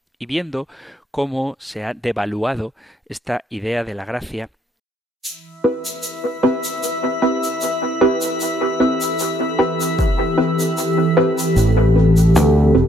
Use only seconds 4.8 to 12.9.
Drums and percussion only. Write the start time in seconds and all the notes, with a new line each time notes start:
5.25 shaker
5.85 shaker
6.03 shaker
6.64 shaker
6.83 shaker
7.44 shaker
7.61 shaker
8.22 shaker
8.40 shaker
9.01 shaker
9.19 shaker
9.81 shaker
9.99 kick, shaker
10.60 shaker
10.77 shaker
11.39 shaker
11.57 shaker
12.17 shaker
12.36 shaker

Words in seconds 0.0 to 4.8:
y viendo cómo se ha devaluado esta idea de la gracia